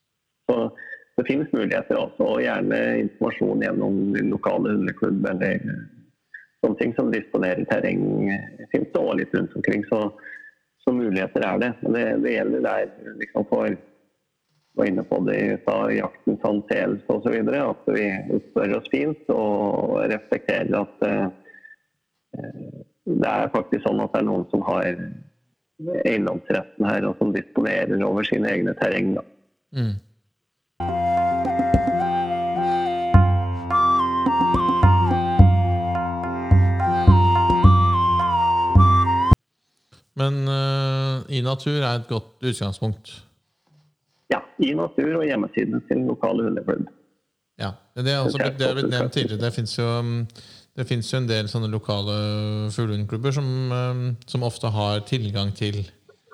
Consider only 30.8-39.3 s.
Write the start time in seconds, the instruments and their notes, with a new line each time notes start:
Already playing: tanpura F2 C3 F3
30.83 bansuri G5
30.89 bansuri F5, tabla tin
31.17 tabla na
31.31 tanpura C3
31.45 bansuri G5, tabla te
31.50 bansuri F5
31.59 tabla te
31.74 tabla ke
31.87 tabla te
31.92 tanpura F3
32.01 bansuri G5, tabla tin
32.29 bansuri F5
32.54 tanpura F3, bansuri G5, tabla tin
32.87 bansuri F5
33.14 tanpura F2, tabla na, tabla ge
33.70 bansuri D6, tabla na
33.78 tanpura C3
33.99 bansuri C6
34.26 bansuri A#5, tabla te
34.39 tanpura F3, tabla te
34.54 bansuri D6, tabla ke
34.60 bansuri C6
34.69 tabla te
34.83 bansuri A#5, tabla na, tabla ge
35.01 tanpura F3
35.10 bansuri G5, tabla te
35.39 bansuri F5, tabla tin, tabla ge
35.64 tanpura F2
35.95 tabla na
36.24 tanpura C3, tabla na
36.51 tabla tin, tabla ge
36.80 bansuri G5, tabla na
36.86 tanpura F3
37.07 bansuri C6, tabla tin, tabla ge
37.12 bansuri A#5
37.36 tabla na
37.48 tanpura F3, tabla ke
37.64 bansuri D6, tabla tin, tabla ge
37.94 bansuri C6
38.07 tanpura F2
38.20 bansuri A#5, tabla na
38.69 tanpura C3
38.75 bansuri D6, tabla tin, tabla ge
39.06 bansuri A#5
39.30 bansuri C6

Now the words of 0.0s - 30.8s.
Så det finnes muligheter også, og gjerne informasjon gjennom lokale hundeklubb eller sånne ting som disponerer terreng. finnes det litt rundt omkring. så så muligheter er det. Men det, det gjelder der liksom for var inne på det i stad, jaktens anseelse osv. At vi spør oss fint og respekterer at uh, det er faktisk sånn at det er noen som har eiendomsretten her, og som disponerer over sine egne terreng. Mm.